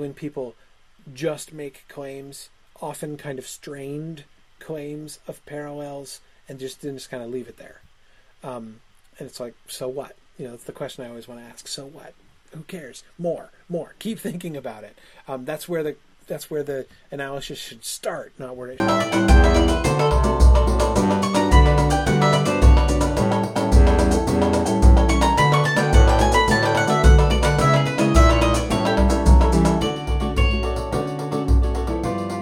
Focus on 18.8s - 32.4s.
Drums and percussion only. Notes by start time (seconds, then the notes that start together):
18.89 pandeiro, tamborim, maracas
19.00 pandeiro
19.13 pandeiro, tamborim, maracas
19.29 pandeiro, maracas, surdo
19.44 pandeiro, tamborim, maracas
19.56 pandeiro, tamborim, maracas
19.68 pandeiro, maracas
19.85 pandeiro, maracas, surdo
19.99 pandeiro, tamborim, maracas
20.11 pandeiro, tamborim, surdo
20.24 pandeiro, maracas
20.40 pandeiro, maracas, surdo
20.55 pandeiro, tamborim, maracas
20.67 pandeiro
20.80 pandeiro, tamborim, maracas
20.96 pandeiro, tamborim, maracas, surdo
21.11 pandeiro, tamborim, maracas
21.22 pandeiro, maracas
21.35 pandeiro, tamborim, maracas
21.51 pandeiro, maracas, surdo
21.66 pandeiro, tamborim, maracas
21.78 pandeiro, tamborim, maracas
21.90 pandeiro, maracas
22.06 pandeiro, maracas, surdo
22.22 pandeiro, tamborim, maracas
22.33 pandeiro, tamborim, maracas
22.46 pandeiro, maracas
22.62 pandeiro, maracas, surdo
22.77 pandeiro, tamborim, maracas
22.89 pandeiro, maracas
23.01 pandeiro, tamborim, maracas
23.17 pandeiro, tamborim, maracas, surdo
23.32 pandeiro, tamborim, maracas
23.43 pandeiro
23.56 pandeiro, tamborim, maracas
23.72 pandeiro, maracas, surdo
23.87 pandeiro, tamborim, maracas
23.99 pandeiro, tamborim, maracas
24.11 pandeiro, maracas
24.27 pandeiro, maracas, surdo
24.42 pandeiro, tamborim, maracas
24.53 pandeiro, tamborim, maracas
24.66 pandeiro, maracas
24.82 pandeiro, maracas, surdo
24.97 pandeiro, tamborim, maracas
25.09 pandeiro, maracas
25.21 pandeiro, tamborim, maracas
25.38 pandeiro, tamborim, maracas, surdo
25.52 pandeiro, tamborim, maracas
25.64 pandeiro
25.77 pandeiro, tamborim, maracas
25.93 pandeiro, maracas, surdo
26.08 pandeiro, tamborim, maracas
26.19 pandeiro, tamborim, maracas
26.32 pandeiro, maracas
26.48 pandeiro, maracas, surdo
26.63 pandeiro, tamborim, maracas
26.75 pandeiro, tamborim
26.87 pandeiro, maracas
27.04 pandeiro, maracas, surdo
27.19 pandeiro, tamborim, maracas
27.30 pandeiro
27.43 pandeiro, tamborim, maracas
27.59 pandeiro, tamborim, maracas, surdo
27.74 pandeiro, tamborim, maracas
27.85 pandeiro
27.98 pandeiro, tamborim, maracas
28.15 pandeiro, maracas, surdo
28.29 pandeiro, tamborim, maracas
28.41 pandeiro, tamborim
28.54 pandeiro, maracas
28.70 pandeiro, maracas, surdo
28.85 pandeiro, tamborim, maracas
28.97 pandeiro, tamborim, surdo
29.10 pandeiro, maracas
29.26 pandeiro, maracas, surdo
29.41 pandeiro, tamborim, maracas
29.52 pandeiro, maracas
29.65 pandeiro, tamborim, maracas
29.81 pandeiro, surdo
29.96 pandeiro
30.07 pandeiro, surdo
30.20 pandeiro
30.36 pandeiro, surdo
30.51 pandeiro
30.63 pandeiro
30.76 pandeiro
30.92 pandeiro, surdo
31.07 pandeiro
31.19 pandeiro
31.32 pandeiro
31.48 pandeiro, surdo
31.63 pandeiro
31.75 pandeiro
31.87 pandeiro
32.03 pandeiro, surdo
32.18 pandeiro
32.30 pandeiro